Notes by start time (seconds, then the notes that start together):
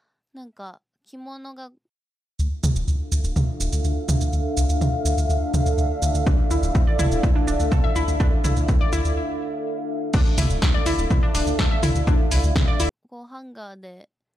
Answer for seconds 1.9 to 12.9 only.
2.39 D2 D4 A4 E5 F5, shaker
2.64 D2, mid tom, shaker
2.76 D1, shaker
2.88 D2, shaker
3.12 D2, shaker
3.24 D1, shaker
3.36 D2, mid tom, shaker
3.60 D1, shaker
3.73 D2, shaker
3.84 D2, shaker
4.09 D2, mid tom, shaker
4.21 D2, shaker
4.33 D2, shaker
4.57 C2, shaker
4.69 D2, shaker
4.81 D2, mid tom, shaker
5.05 D2, shaker
5.18 D2, shaker
5.30 D2, shaker
5.54 D2, mid tom, shaker
5.66 D2, shaker
5.78 D2, shaker
6.02 D2, shaker
6.14 D2, shaker
6.27 D2 D4, kick, mid tom, shaker
6.51 D2 E4, shaker
6.63 D1, shaker
6.75 D2, kick, shaker
6.87 D5
6.99 D2 E4, mid tom, shaker
7.11 D1, shaker
7.23 D2, kick, shaker
7.36 D4
7.47 D1 D4, shaker
7.60 D2, shaker
7.72 D2 A4, kick, mid tom, shaker
7.84 E5
7.96 D2 E4, shaker
8.08 D2, shaker
8.20 D2 D4, kick, shaker
8.44 C2 E4, mid tom, shaker
8.57 D2, shaker
8.69 D2, kick, shaker
8.81 D5
8.93 D2 E4, shaker
9.05 D2, shaker
10.14 D2 D4 A4 E5 F5, kick, crash, shaker
10.38 D2 E4, mid tom, open hi-hat, shaker
10.50 D1, shaker
10.62 D2, kick, snare, shaker
10.74 D5
10.86 D2 E4, open hi-hat, shaker
10.98 D1, shaker
11.10 D2, kick, mid tom, shaker
11.23 D4
11.34 D1 D4, open hi-hat, shaker
11.47 D2, shaker
11.59 D2 A4, kick, snare, shaker
11.71 E5
11.83 D2 E4, mid tom, open hi-hat, shaker
11.95 D2, shaker
12.07 D2 D4, kick, shaker
12.31 C2 E4, open hi-hat, shaker
12.44 D2, shaker
12.56 D2, kick, snare, mid tom, shaker
12.68 D5
12.80 D2 E4, open hi-hat, shaker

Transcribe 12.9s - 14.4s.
こうハンガーで